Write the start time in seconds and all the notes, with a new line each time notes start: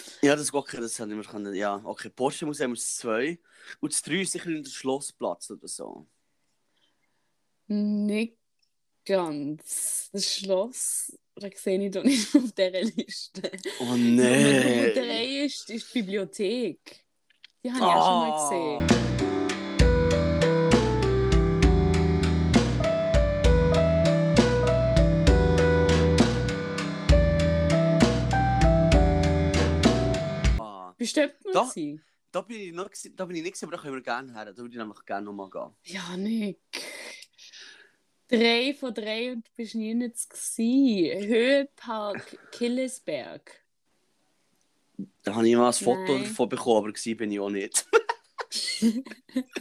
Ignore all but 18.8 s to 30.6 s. Already playing: G3 D4 E4 D5
18.88 B1, snare, ride
19.18 G3 D4 F#4, ride
19.49 ride
19.79 E2 B4, kick, ride
20.10 D5, ride
20.40 E3 B4, ride
20.70 B1 A4, snare, ride
21.02 G4, ride
21.32 E3, kick, ride
21.62 E2 E3 G3 D4 F#4, kick, ride
21.94 ride
22.21 E2, ride
22.52 B1, snare, ride
22.80 D#5, ride
22.84 E5
23.14 D5, kick, ride
23.44 E2 B4, kick, ride
23.72 D#5, ride
23.77 E5
24.04 E3 D5, ride
24.34 B1 B4, ride
24.38 snare
24.63 D#5
24.67 E5, ride
24.96 E3 D5, kick, ride
25.26 E2 E3 G3 D4 F#4 B4, kick, ride
25.58 B4, ride
25.88 E2, snare, ride
26.18 B1, snare, ride
26.48 ride
26.78 ride
27.09 E2 D5, kick, ride
27.39 ride
27.70 E3 E5, ride
28.00 B1, snare, ride
28.31 G5, ride
28.61 E3 E5, kick, ride
28.91 E2 D3 E3 G3 D4 D5 F#5, kick, ride
29.23 ride
29.53 E2, snare, ride
29.83 B1 G3 D4 F#4 E5, snare, ride
30.14 ride
30.44 kick, ride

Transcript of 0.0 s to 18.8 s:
Ja, das ist okay, das haben wir können. Ja, okay, Porsche Museum ist zwei. Und das drei ist sicher in der Schlossplatz oder so. Nicht ganz. Das Schloss, das sehe ich doch nicht auf dieser Liste. Oh Nummer nein! drei ist, ist die Bibliothek. Die habe ich auch schon mal gesehen.